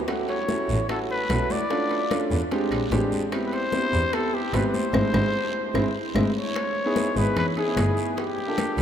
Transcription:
0.07 grand piano A3 C#4 E4 F#4, high bongo, high conga, high timbale, long guiro, claves
0.28 trumpet C#5, high bongo, high conga, high timbale
0.48 grand piano A3 C#4 E4 F#4, high bongo, high conga, low timbale, short guiro
0.69 double bass A1, high conga, short guiro
0.89 grand piano A3 C#4 E4 F#4, trumpet A4, high bongo, high conga, high timbale, long guiro, claves
1.10 trumpet B4, high bongo, high conga
1.29 double bass B1, grand piano A3 C#4 E4 F#4, high bongo, low bongo, high conga, high timbale, low timbale, short guiro, claves
1.50 trumpet D5, high bongo, high conga, short guiro
1.70 grand piano A3 C#4 D4 F4, high bongo, high conga, high timbale, long guiro
1.91 high bongo, high conga, high timbale
2.10 grand piano A3 C#4 D4 F4, high bongo, high conga, high timbale, low timbale, short guiro, claves
2.31 double bass E2, high conga, short guiro
2.51 grand piano G#3 C4 D4 G4, high bongo, high conga, high timbale, long guiro
2.71 double bass A#1, high conga, high timbale, claves
2.92 double bass A1, grand piano G#3 C4 D4 G4, high bongo, low bongo, high conga, high timbale, low timbale, short guiro
3.12 high bongo, high conga, short guiro
3.32 grand piano B3 C4 E4 G4, high bongo, high conga, high timbale, long guiro, claves
3.46 trumpet B4
3.52 trumpet C5, high bongo, high conga, high timbale
3.72 grand piano B3 C4 E4 G4, high bongo, high conga, low timbale, short guiro
3.93 double bass E2, high conga, short guiro
4.12 grand piano B3 C4 E4 G4, trumpet A4, high bongo, high conga, high timbale, long guiro, claves
4.33 trumpet G4, high bongo, high conga
4.53 double bass G#1, grand piano B3 C4 E4 G4, trumpet B4, high bongo, low bongo, high conga, high timbale, low timbale, short guiro, claves
4.67 trumpet B4
4.74 trumpet C5, high bongo, high conga, short guiro
4.93 double bass G#1, grand piano G#3 C4 E4, high bongo, high conga, high timbale, long guiro, claves
5.14 double bass G#1, grand piano G#3 C4 E4, high bongo, high conga, high timbale, long guiro, claves
5.74 double bass G#1, grand piano G#3 C4 E4, high bongo, high conga, high timbale, long guiro, claves
6.15 double bass G#1, grand piano G#3 C4 E4, high bongo, high conga, high timbale, long guiro, claves
6.36 trumpet C#5
6.56 high bongo, high conga, high timbale, claves
6.76 high conga
6.85 grand piano B3 D#4 E4 G#4
6.96 high bongo, high conga, high timbale, short guiro
7.15 double bass G#1, grand piano B3 D#4 E4 G#4, trumpet B4, high conga, short guiro
7.36 trumpet B4, high bongo, high conga, low conga, high timbale, long guiro, claves
7.56 grand piano B3 D#4 E4 G#4, trumpet G#4, high conga, high timbale
7.66 grand piano B3 D#4 E4 G#4
7.77 double bass G1, high bongo, low bongo, high conga, high timbale, short guiro, claves
7.97 high conga, short guiro
8.17 trumpet G4, high bongo, high conga, high timbale, long guiro
8.38 high bongo, high conga
8.47 grand piano A#3 D4 F4 A4
8.58 high bongo, high conga, high timbale, short guiro, claves
8.78 double bass C2, high bongo, high conga, high timbale, short guiro

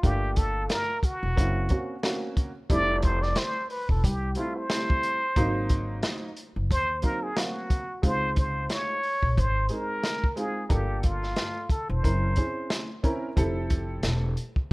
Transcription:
0.03 upright bass G1, upright piano A3 A#3 D4 F4, muted trumpet G4, kick, closed hi-hat
0.36 muted trumpet A4, kick, closed hi-hat
0.69 muted trumpet A#4, snare, closed hi-hat
1.03 muted trumpet F#4, kick, closed hi-hat
1.23 upright bass E1
1.36 upright bass F#1, upright piano A#3 C4 C#4 E4, kick, closed hi-hat
1.69 upright piano A#3 C4 C#4 F#4, kick, closed hi-hat
2.03 upright piano A#3 C4 C#4 F#4, snare, closed hi-hat
2.37 kick, closed hi-hat
2.69 upright bass F1, upright piano G3 A3 C4 E4, muted trumpet D5, kick, closed hi-hat
3.02 muted trumpet C5, kick, closed hi-hat
3.23 muted trumpet D5, snare
3.35 muted trumpet C5, snare, closed hi-hat
3.70 muted trumpet B4, open hi-hat
3.89 upright bass E1, muted trumpet A4, kick
4.04 upright bass C2, muted trumpet G4, kick, closed hi-hat
4.35 upright piano G3 A3 C4 E4, muted trumpet F4, closed hi-hat
4.57 muted trumpet C5
4.69 upright piano G3 A3 C4 E4, snare, closed hi-hat
4.90 kick
5.03 closed hi-hat
5.36 upright bass G#1, upright piano F#3 A#3 C4 D#4, kick, closed hi-hat
5.69 kick, closed hi-hat
6.03 snare, closed hi-hat
6.37 closed hi-hat
6.56 upright bass F#1
6.71 upright bass D#2, muted trumpet C5, kick, closed hi-hat
7.02 upright piano F#3 A#3 C4 D#4, muted trumpet A#4, kick, closed hi-hat
7.23 muted trumpet G#4
7.36 upright piano F#3 A#3 C4 F5, muted trumpet F#4, snare, closed hi-hat
7.70 kick, closed hi-hat
8.02 upright bass C#2, upright piano G#3 C4 D#4 F4, muted trumpet C5, kick, closed hi-hat
8.36 muted trumpet C5, kick, closed hi-hat
8.70 muted trumpet C#5, snare, closed hi-hat
9.03 open hi-hat
9.23 upright bass A#1, kick
9.38 upright bass G#1, muted trumpet C5, kick, closed hi-hat
9.69 upright piano G#3 C4 D#4 G#4, muted trumpet A#4, closed hi-hat
10.04 snare, closed hi-hat
10.24 kick
10.36 upright piano G#3 C4 D#4 F4, muted trumpet G#4, closed hi-hat
10.69 upright bass G1, upright piano A#3 D4 F4 A4, muted trumpet G4, kick, closed hi-hat
11.03 muted trumpet F4, kick, closed hi-hat
11.23 snare
11.36 snare, closed hi-hat
11.70 muted trumpet A4, kick, closed hi-hat
11.89 upright bass E1, muted trumpet C5
12.03 upright bass F#1, upright piano C4 C#4 E4 A#4, kick, closed hi-hat
12.36 upright piano C4 C#4 E4 G#4, kick, closed hi-hat
12.70 snare, closed hi-hat
13.03 upright piano C4 C#4 E4 A#4, kick, closed hi-hat
13.36 upright bass F1, upright piano C4 E4 G4 A4, kick, closed hi-hat
13.70 kick, closed hi-hat
14.03 upright bass E1, snare, closed hi-hat
14.37 closed hi-hat
14.56 kick

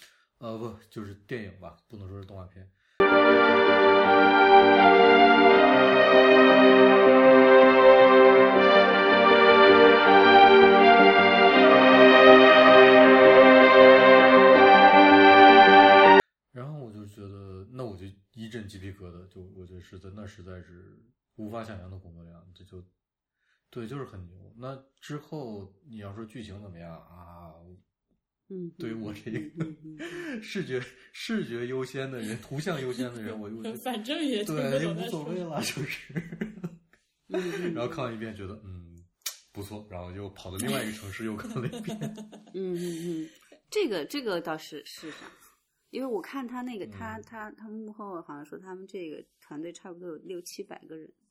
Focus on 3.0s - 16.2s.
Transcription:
Already playing: cello section G2, analog synth pad G3 D4 G4 A#4, viola section A#3 G4, violin section D5
3.11 analog synth bass G2, synth arpeggio sound G3
3.30 analog synth bass G2, synth arpeggio sound A#3
3.48 analog synth bass G2, synth arpeggio sound A#3
3.67 analog synth bass G2, synth arpeggio sound G3
3.86 analog synth bass G2
4.05 analog synth bass G2, synth arpeggio sound G3, violin section G5
4.24 analog synth bass G2, synth arpeggio sound A#3
4.43 analog synth bass G2, synth arpeggio sound G4
4.62 analog synth bass G2, synth arpeggio sound G3
4.79 analog synth bass G2, synth arpeggio sound G4, violin section F5
4.99 analog synth bass G3, synth arpeggio sound D4
5.18 analog synth bass G2, synth arpeggio sound G3
5.37 analog synth bass G3, synth arpeggio sound D4
5.54 analog synth bass C2, cello section C3, synth arpeggio sound C3, analog synth pad C4 C5, viola section C4, violin section D#5
5.74 analog synth bass C3
5.92 analog synth bass C3
6.12 analog synth bass C2, synth arpeggio sound C3
6.30 analog synth bass C2, synth arpeggio sound D#3
6.49 analog synth bass C2, synth arpeggio sound D#3
6.68 analog synth bass C2, synth arpeggio sound C3
6.87 analog synth bass C2
7.05 analog synth bass C2, synth arpeggio sound C3, violin section C5
7.24 analog synth bass C2, synth arpeggio sound D#3
7.43 analog synth bass C2, synth arpeggio sound C4
7.63 analog synth bass C2, synth arpeggio sound C3
7.81 analog synth bass C2, synth arpeggio sound C4
8.00 analog synth bass C3, synth arpeggio sound G3
8.18 analog synth bass C2, synth arpeggio sound C3
8.37 analog synth bass C3, synth arpeggio sound G3
8.54 analog synth bass G2, cello section G2, analog synth pad G3 D4 G4 A#4, synth arpeggio sound G3, viola section A#3 G4, violin section D5, taiko
8.75 analog synth bass G3
8.93 analog synth bass G3, violin section D5
9.11 analog synth bass G2, synth arpeggio sound G3
9.30 analog synth bass G2, synth arpeggio sound A#3
9.49 analog synth bass G2, synth arpeggio sound A#3
9.68 analog synth bass G2, synth arpeggio sound G3
9.87 analog synth bass G2
10.06 analog synth bass G2, synth arpeggio sound G3, violin section G5
10.24 analog synth bass G2, synth arpeggio sound A#3
10.43 analog synth bass G2, synth arpeggio sound G4
10.61 analog synth bass G2, synth arpeggio sound G3
10.81 analog synth bass G2, synth arpeggio sound G4, violin section F5
10.99 analog synth bass G3, synth arpeggio sound D4
11.18 analog synth bass G2, synth arpeggio sound G3
11.37 analog synth bass G3, synth arpeggio sound D4
11.55 analog synth bass C2, synth arpeggio sound C3, cello section C3, viola section C4, analog synth pad C4 D#5, violin section D#5
11.74 analog synth bass C3
11.92 analog synth bass C3
12.11 analog synth bass C2, synth arpeggio sound C3
12.30 analog synth bass C2, synth arpeggio sound D#3
12.48 analog synth bass C2, synth arpeggio sound D#3
12.68 analog synth bass C2, synth arpeggio sound C3
12.86 analog synth bass C2
13.05 analog synth bass C2, synth arpeggio sound C3, violin section C5
13.24 analog synth bass C2, synth arpeggio sound D#3
13.43 analog synth bass C2, synth arpeggio sound C4
13.61 analog synth bass C2, synth arpeggio sound C3
13.80 analog synth bass C2, synth arpeggio sound C4
13.97 analog synth bass C3, synth arpeggio sound G3
14.17 analog synth bass C2, synth arpeggio sound C3
14.36 analog synth bass C3, synth arpeggio sound G3
14.55 analog synth bass G2, cello section G2, synth arpeggio sound G3, analog synth pad G3 D4 G4 D5, viola section D4 G4, violin section G5, taiko
14.74 analog synth bass G3
14.93 analog synth bass G3, violin section G5
15.11 analog synth bass G2, synth arpeggio sound G3
15.30 analog synth bass G2, synth arpeggio sound A#3
15.49 analog synth bass G2, synth arpeggio sound A#3
15.67 analog synth bass G2, synth arpeggio sound G3
15.86 analog synth bass G2
16.06 analog synth bass G2, synth arpeggio sound G3, violin section A#5

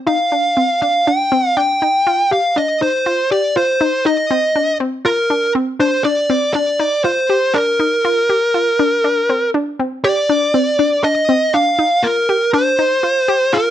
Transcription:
0.07 synth arpeggio sound D#4, lead electric guitar F5
0.32 synth arpeggio sound D4
0.57 synth arpeggio sound C4
0.82 synth arpeggio sound D4, lead electric guitar F5
1.07 synth arpeggio sound D4, lead electric guitar G5
1.32 synth arpeggio sound C4
1.57 synth arpeggio sound D4, lead electric guitar G5
1.82 synth arpeggio sound D#4
2.07 synth arpeggio sound F4
2.31 synth arpeggio sound G4, lead electric guitar F5
2.56 synth arpeggio sound D4, lead electric guitar D#5
2.81 synth arpeggio sound D#4, lead electric guitar C5
3.06 synth arpeggio sound F4
3.31 synth arpeggio sound G4, lead electric guitar D5
3.56 synth arpeggio sound F4, lead electric guitar C5
3.81 synth arpeggio sound D#4
4.06 synth arpeggio sound D#4, lead electric guitar D#5
4.31 synth arpeggio sound C4
4.56 synth arpeggio sound D4
4.80 synth arpeggio sound C4
5.05 synth arpeggio sound F4, lead electric guitar A#4
5.30 synth arpeggio sound D4
5.55 synth arpeggio sound C4
5.80 synth arpeggio sound D4, lead electric guitar C5
6.04 synth arpeggio sound D4, lead electric guitar D5
6.30 synth arpeggio sound C4
6.54 synth arpeggio sound D4, lead electric guitar D5
6.80 synth arpeggio sound D#4
7.04 synth arpeggio sound F4, lead electric guitar C5
7.30 synth arpeggio sound G4
7.54 synth arpeggio sound D4, lead electric guitar A#4
7.80 synth arpeggio sound D#4
8.05 synth arpeggio sound F4
8.29 synth arpeggio sound G4
8.54 synth arpeggio sound F4
8.79 synth arpeggio sound D4
9.04 synth arpeggio sound D4
9.29 synth arpeggio sound C4
9.54 synth arpeggio sound D4
9.79 synth arpeggio sound C4
10.04 synth arpeggio sound G4, lead electric guitar D5
10.29 synth arpeggio sound D4
10.54 synth arpeggio sound C4
10.79 synth arpeggio sound D4
11.04 synth arpeggio sound D4, lead electric guitar D#5
11.29 synth arpeggio sound C4
11.54 synth arpeggio sound D4, lead electric guitar F5
11.79 synth arpeggio sound D#4
12.03 synth arpeggio sound F4, lead electric guitar A#4
12.29 synth arpeggio sound G4
12.54 synth arpeggio sound D4, lead electric guitar C5
12.79 synth arpeggio sound D#4
13.03 synth arpeggio sound F4
13.28 synth arpeggio sound G4
13.53 synth arpeggio sound F4, lead electric guitar A#4

